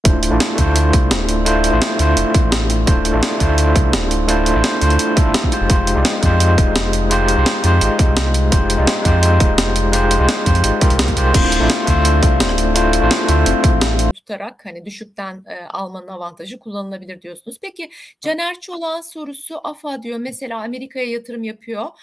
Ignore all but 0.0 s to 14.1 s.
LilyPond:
<<
  \new Staff \with { instrumentName = "Harp" } { \time 4/4 \key d \minor \tempo 4 = 170 r1 | r1 | r1 | r1 |
r1 | r1 | r1 | r1 |
c'8 r8 f'8 r8 f'8 r8 c'8 r8 | f'8 r8 f'8 r8 c'8 r8 f'8 r8 | }
  \new Staff \with { instrumentName = "Tine electric piano" } { \time 4/4 \key d \minor <a d' e' f' c''>8. <a d' e' f' d''>16 r8 <a d' e' f' c''>2~ <a d' e' f' c''>8 | <a d' e' f' c''>8. <a d' e' f' c''>8. <a d' e' f' c''>2~ <a d' e' f' c''>8 | <a d' e' f' c''>8. <a d' e' f' d''>16 r8 <a d' e' f' c''>2~ <a d' e' f' c''>8 | <a d' e' f' c''>8. <a d' e' f' c''>8. <a d' e' f' c''>4 <a d' e' f' a'>4 <aes ees' f' g' c''>8 |
<aes ees' f' g' c''>8. <aes ees' f' g' d''>16 r8 <aes ees' f' g' c''>2~ <aes ees' f' g' c''>8 | <aes ees' f' g' c''>8. <aes ees' f' g' c''>8. <aes ees' f' g' c''>2~ <aes ees' f' g' c''>8 | <aes ees' f' g' c''>8. <aes ees' f' g' d''>16 r8 <aes ees' f' g' c''>2~ <aes ees' f' g' c''>8 | <aes ees' f' g' c''>8. <aes ees' f' g' c''>8. <aes ees' f' g' c''>4 <aes ees' f' g' bes'>4 <aes ees' f' g' c''>8 |
<a d' e' f'>8. <a d' e' f' d''>16 r8 <a d' f' c'' e''>2~ <a d' f' c'' e''>8 | <a d' e' f' c''>8. <a d' e' f' c''>8. <a d' f' c'' e''>2~ <a d' f' c'' e''>8 | }
  \new Staff \with { instrumentName = "Sub bass" } { \clef bass \time 4/4 \key d \minor d,,8. a,,16 r8 d,4 c,8 d,,4~ | d,,8. a,,16 r8 d,8 f,,16 r8 a,,4~ a,,16 | d,,8. a,,16 r8 d,4 c,8 d,,4~ | d,,8. a,,16 r8 d,8 r8. g,,16 r8. f,,16 |
f,,8. c,16 r8 f,4 ees,,8 f,,4~ | f,,8. c,16 r8 f,8 aes,,16 r8 c,4~ c,16 | f,,8. c,16 r8 f,4 ees,,8 f,,4~ | f,,8. c,16 r8 f,8 aes,,16 r8 c,8. c,8 |
d,,8. a,,16 r8 d,4 c,8 d,,4~ | d,,8. a,,16 r8 d,8 f,,16 r8 a,,4~ a,,16 | }
  \new DrumStaff \with { instrumentName = "Drums" } \drummode { \time 4/4 <hh bd>8 hh8 <hh sn>8 <hh bd>8 hh8 <hh bd>8 <hh sn>8 hh8 | hh8 hh8 <hh sn>8 hh8 hh8 <hh bd>8 <hh sn>8 hh8 | <hh bd>8 hh8 <hh sn>8 <hh bd>8 hh8 <hh bd>8 <hh sn>8 hh8 | hh8 hh8 <hh sn>8 hh16 hh16 hh8 <hh bd>8 <hh sn>16 bd16 hh8 |
<hh bd>8 hh8 <hh sn>8 <hh bd>8 hh8 <hh bd>8 <hh sn>8 hh8 | hh8 hh8 <hh sn>8 hh8 hh8 <hh bd>8 <hh sn>8 hh8 | <hh bd>8 hh8 <hh sn>8 <hh bd>8 hh8 <hh bd>8 <hh sn>8 hh8 | hh8 hh8 <hh sn>8 <hh bd>16 hh16 hh8 <hh bd>16 hh16 <hh sn>16 <hh bd>16 hh8 |
<cymc hh bd>8 hh8 <hh sn>8 <hh bd>8 hh8 <hh bd>8 <hh sn>16 ss16 hh8 | hh8 hh8 <hh sn>8 hh8 hh8 <hh bd>8 <hh sn>8 hh8 | }
>>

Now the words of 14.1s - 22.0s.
tutarak hani düşükten e, almanın avantajı kullanılabilir diyorsunuz. Peki Caner Çolak'ın sorusu AFA diyor mesela Amerika'ya yatırım yapıyor.